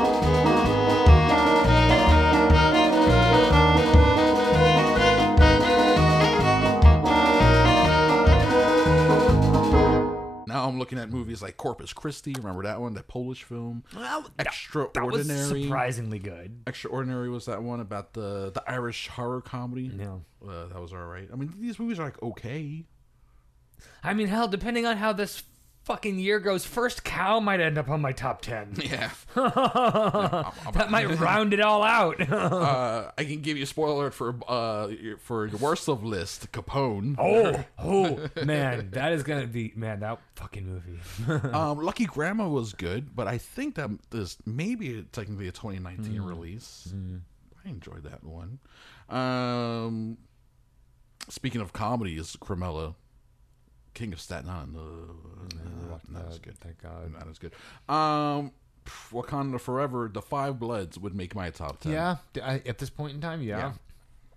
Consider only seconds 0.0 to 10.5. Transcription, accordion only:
0, 0, Header, 1, 2, 480
1, 0, Start_track
1, 0, Tempo, 411805
1, 1245, Time_signature, 7, 3, 24, 8
1, 12202, End_track
2, 0, Start_track
2, 0, Title_t, "Accordion"
2, 0, Program_c, 0, 21
2, 52, Note_on_c, 0, 68, 65
2, 242, Note_off_c, 0, 68, 0
2, 260, Note_on_c, 0, 68, 72
2, 516, Note_off_c, 0, 68, 0
2, 563, Note_on_c, 0, 66, 75
2, 762, Note_off_c, 0, 66, 0
2, 779, Note_on_c, 0, 68, 75
2, 1261, Note_off_c, 0, 68, 0
2, 1274, Note_on_c, 0, 66, 89
2, 1511, Note_off_c, 0, 66, 0
2, 1528, Note_on_c, 0, 70, 77
2, 1925, Note_off_c, 0, 70, 0
2, 1942, Note_on_c, 0, 70, 83
2, 2192, Note_off_c, 0, 70, 0
2, 2202, Note_on_c, 0, 74, 92
2, 2416, Note_off_c, 0, 74, 0
2, 2432, Note_on_c, 0, 70, 83
2, 2692, Note_off_c, 0, 70, 0
2, 2710, Note_on_c, 0, 70, 81
2, 2921, Note_off_c, 0, 70, 0
2, 2940, Note_on_c, 0, 70, 102
2, 3163, Note_off_c, 0, 70, 0
2, 3189, Note_on_c, 0, 74, 74
2, 3373, Note_off_c, 0, 74, 0
2, 3399, Note_on_c, 0, 71, 79
2, 3583, Note_off_c, 0, 71, 0
2, 3592, Note_on_c, 0, 70, 85
2, 3865, Note_on_c, 0, 71, 88
2, 3872, Note_off_c, 0, 70, 0
2, 4084, Note_on_c, 0, 70, 73
2, 4085, Note_off_c, 0, 71, 0
2, 4350, Note_off_c, 0, 70, 0
2, 4381, Note_on_c, 0, 71, 84
2, 4581, Note_off_c, 0, 71, 0
2, 4599, Note_on_c, 0, 71, 89
2, 4842, Note_off_c, 0, 71, 0
2, 4860, Note_on_c, 0, 71, 77
2, 5059, Note_off_c, 0, 71, 0
2, 5076, Note_on_c, 0, 71, 82
2, 5251, Note_off_c, 0, 71, 0
2, 5269, Note_on_c, 0, 71, 96
2, 5548, Note_on_c, 0, 75, 88
2, 5550, Note_off_c, 0, 71, 0
2, 5757, Note_on_c, 0, 71, 95
2, 5766, Note_off_c, 0, 75, 0
2, 6026, Note_off_c, 0, 71, 0
2, 6268, Note_on_c, 0, 71, 102
2, 6505, Note_off_c, 0, 71, 0
2, 6527, Note_on_c, 0, 71, 88
2, 6916, Note_off_c, 0, 71, 0
2, 6941, Note_on_c, 0, 75, 98
2, 7228, Note_off_c, 0, 75, 0
2, 7252, Note_on_c, 0, 77, 91
2, 7252, Note_on_c, 0, 78, 80
2, 7295, Note_off_c, 0, 77, 0
2, 7323, Note_off_c, 0, 78, 0
2, 7362, Note_on_c, 0, 77, 100
2, 7460, Note_off_c, 0, 77, 0
2, 7476, Note_on_c, 0, 75, 75
2, 7729, Note_off_c, 0, 75, 0
2, 7984, Note_on_c, 0, 66, 83
2, 8092, Note_off_c, 0, 66, 0
2, 8261, Note_on_c, 0, 70, 79
2, 8628, Note_off_c, 0, 70, 0
2, 8660, Note_on_c, 0, 70, 96
2, 8930, Note_off_c, 0, 70, 0
2, 8945, Note_on_c, 0, 74, 90
2, 9150, Note_off_c, 0, 74, 0
2, 9155, Note_on_c, 0, 70, 91
2, 9431, Note_off_c, 0, 70, 0
2, 9452, Note_on_c, 0, 70, 85
2, 9657, Note_off_c, 0, 70, 0
2, 9659, Note_on_c, 0, 71, 75
2, 9730, Note_off_c, 0, 71, 0
2, 9735, Note_on_c, 0, 74, 72
2, 9817, Note_off_c, 0, 74, 0
2, 9828, Note_on_c, 0, 71, 101
2, 10833, Note_off_c, 0, 71, 0
2, 11332, Note_on_c, 0, 63, 78
2, 11569, Note_off_c, 0, 63, 0
2, 12202, End_track
0, 0, End_of_file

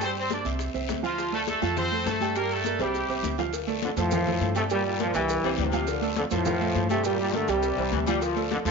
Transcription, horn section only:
0, 0, Header, 1, 2, 480
1, 0, Start_track
1, 0, Tempo, 293112
1, 18, Time_signature, 4, 2, 24, 8
1, 14247, End_track
2, 0, Start_track
2, 0, Title_t, "Horn section"
2, 0, Program_c, 0, 61
2, 59, Note_on_c, 0, 72, 94
2, 61, Note_on_c, 0, 60, 72
2, 158, Note_off_c, 0, 72, 0
2, 159, Note_off_c, 0, 60, 0
2, 296, Note_on_c, 0, 60, 69
2, 300, Note_on_c, 0, 72, 86
2, 502, Note_off_c, 0, 60, 0
2, 504, Note_off_c, 0, 72, 0
2, 528, Note_on_c, 0, 62, 62
2, 528, Note_on_c, 0, 74, 76
2, 737, Note_off_c, 0, 74, 0
2, 738, Note_off_c, 0, 62, 0
2, 1720, Note_on_c, 0, 65, 96
2, 1734, Note_on_c, 0, 53, 70
2, 2157, Note_off_c, 0, 65, 0
2, 2165, Note_off_c, 0, 53, 0
2, 2189, Note_on_c, 0, 69, 89
2, 2192, Note_on_c, 0, 57, 73
2, 2295, Note_off_c, 0, 69, 0
2, 2298, Note_off_c, 0, 57, 0
2, 2434, Note_on_c, 0, 69, 93
2, 2444, Note_on_c, 0, 57, 74
2, 2874, Note_off_c, 0, 69, 0
2, 2880, Note_off_c, 0, 57, 0
2, 2900, Note_on_c, 0, 72, 110
2, 2907, Note_on_c, 0, 60, 79
2, 3347, Note_off_c, 0, 72, 0
2, 3351, Note_off_c, 0, 60, 0
2, 3381, Note_on_c, 0, 69, 98
2, 3392, Note_on_c, 0, 57, 81
2, 3828, Note_off_c, 0, 69, 0
2, 3833, Note_off_c, 0, 57, 0
2, 3865, Note_on_c, 0, 70, 104
2, 3877, Note_on_c, 0, 58, 81
2, 4103, Note_off_c, 0, 70, 0
2, 4109, Note_off_c, 0, 58, 0
2, 4122, Note_on_c, 0, 69, 102
2, 4126, Note_on_c, 0, 57, 82
2, 4592, Note_off_c, 0, 69, 0
2, 4594, Note_off_c, 0, 57, 0
2, 4604, Note_on_c, 0, 67, 89
2, 4605, Note_on_c, 0, 55, 66
2, 5488, Note_off_c, 0, 55, 0
2, 5488, Note_off_c, 0, 67, 0
2, 14247, End_track
0, 0, End_of_file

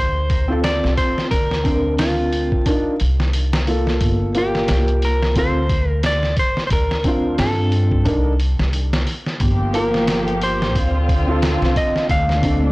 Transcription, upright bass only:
0, 0, Header, 1, 2, 480
1, 0, Start_track
1, 0, Key_signature, -2, "minor"
1, 0, Tempo, 674157
1, 933, Time_signature, 4, 2, 24, 8
1, 9050, End_track
2, 0, Start_track
2, 0, Title_t, "Upright bass"
2, 0, Program_c, 0, 32
2, 0, Note_on_c, 0, 38, 90
2, 567, Note_off_c, 0, 38, 0
2, 598, Note_on_c, 0, 36, 89
2, 684, Note_off_c, 0, 36, 0
2, 938, Note_on_c, 0, 38, 85
2, 1815, Note_off_c, 0, 38, 0
2, 2142, Note_on_c, 0, 36, 87
2, 2838, Note_off_c, 0, 36, 0
2, 2857, Note_on_c, 0, 31, 81
2, 3316, Note_off_c, 0, 31, 0
2, 3345, Note_on_c, 0, 36, 93
2, 3800, Note_off_c, 0, 36, 0
2, 3819, Note_on_c, 0, 38, 93
2, 4517, Note_off_c, 0, 38, 0
2, 4778, Note_on_c, 0, 38, 87
2, 5236, Note_off_c, 0, 38, 0
2, 5264, Note_on_c, 0, 43, 86
2, 5719, Note_off_c, 0, 43, 0
2, 5738, Note_on_c, 0, 36, 90
2, 6088, Note_off_c, 0, 36, 0
2, 6118, Note_on_c, 0, 36, 84
2, 6437, Note_off_c, 0, 36, 0
2, 6697, Note_on_c, 0, 31, 89
2, 7657, Note_off_c, 0, 31, 0
2, 7657, Note_on_c, 0, 38, 89
2, 8248, Note_off_c, 0, 38, 0
2, 8274, Note_on_c, 0, 36, 91
2, 8362, Note_off_c, 0, 36, 0
2, 8614, Note_on_c, 0, 38, 87
2, 9050, Note_off_c, 0, 38, 0
2, 9050, End_track
0, 0, End_of_file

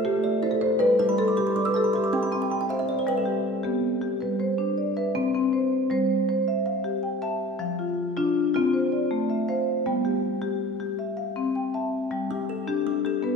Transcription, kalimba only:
0, 0, Header, 1, 2, 480
1, 0, Start_track
1, 0, Tempo, 376884
1, 1032, Time_signature, 12, 3, 24, 8
1, 17004, End_track
2, 0, Start_track
2, 0, Title_t, "Kalimba"
2, 0, Program_c, 0, 108
2, 0, Note_on_c, 0, 57, 85
2, 0, Note_on_c, 0, 69, 76
2, 300, Note_on_c, 0, 74, 62
2, 306, Note_off_c, 0, 57, 0
2, 542, Note_on_c, 0, 64, 76
2, 548, Note_off_c, 0, 69, 0
2, 1024, Note_on_c, 0, 71, 69
2, 1028, Note_off_c, 0, 64, 0
2, 1028, Note_off_c, 0, 74, 0
2, 1265, Note_on_c, 0, 81, 68
2, 1268, Note_on_c, 0, 55, 90
2, 1386, Note_on_c, 0, 83, 75
2, 1493, Note_off_c, 0, 81, 0
2, 1504, Note_on_c, 0, 84, 74
2, 1510, Note_off_c, 0, 71, 0
2, 1614, Note_off_c, 0, 83, 0
2, 1629, Note_on_c, 0, 86, 68
2, 1733, Note_off_c, 0, 84, 0
2, 1746, Note_on_c, 0, 83, 67
2, 1753, Note_off_c, 0, 55, 0
2, 1856, Note_off_c, 0, 86, 0
2, 1869, Note_on_c, 0, 84, 67
2, 1974, Note_off_c, 0, 83, 0
2, 1986, Note_on_c, 0, 55, 77
2, 1986, Note_on_c, 0, 86, 66
2, 2096, Note_off_c, 0, 84, 0
2, 2104, Note_on_c, 0, 88, 76
2, 2215, Note_off_c, 0, 86, 0
2, 2216, Note_on_c, 0, 81, 66
2, 2334, Note_off_c, 0, 88, 0
2, 2344, Note_on_c, 0, 83, 61
2, 2450, Note_off_c, 0, 81, 0
2, 2462, Note_on_c, 0, 84, 67
2, 2473, Note_off_c, 0, 55, 0
2, 2574, Note_off_c, 0, 83, 0
2, 2594, Note_on_c, 0, 86, 67
2, 2694, Note_off_c, 0, 84, 0
2, 2712, Note_on_c, 0, 60, 81
2, 2713, Note_on_c, 0, 84, 68
2, 2820, Note_off_c, 0, 86, 0
2, 2836, Note_on_c, 0, 83, 68
2, 2939, Note_off_c, 0, 84, 0
2, 2959, Note_on_c, 0, 81, 66
2, 3061, Note_off_c, 0, 83, 0
2, 3081, Note_on_c, 0, 79, 69
2, 3183, Note_off_c, 0, 81, 0
2, 3197, Note_off_c, 0, 60, 0
2, 3202, Note_on_c, 0, 83, 65
2, 3304, Note_off_c, 0, 79, 0
2, 3322, Note_on_c, 0, 79, 69
2, 3425, Note_off_c, 0, 83, 0
2, 3442, Note_on_c, 0, 67, 75
2, 3443, Note_on_c, 0, 77, 67
2, 3545, Note_off_c, 0, 79, 0
2, 3556, Note_on_c, 0, 76, 68
2, 3666, Note_off_c, 0, 77, 0
2, 3676, Note_on_c, 0, 74, 62
2, 3782, Note_off_c, 0, 76, 0
2, 3805, Note_on_c, 0, 72, 61
2, 3902, Note_off_c, 0, 74, 0
2, 3923, Note_off_c, 0, 67, 0
2, 3926, Note_on_c, 0, 71, 81
2, 4027, Note_off_c, 0, 72, 0
2, 4043, Note_on_c, 0, 69, 66
2, 4148, Note_off_c, 0, 71, 0
2, 4266, Note_off_c, 0, 69, 0
2, 15673, Note_on_c, 0, 55, 81
2, 15913, Note_on_c, 0, 69, 66
2, 16149, Note_off_c, 0, 55, 0
2, 16386, Note_on_c, 0, 55, 79
2, 16619, Note_off_c, 0, 69, 0
2, 16635, Note_on_c, 0, 69, 63
2, 16863, Note_off_c, 0, 55, 0
2, 17004, Note_off_c, 0, 69, 0
2, 17004, End_track
0, 0, End_of_file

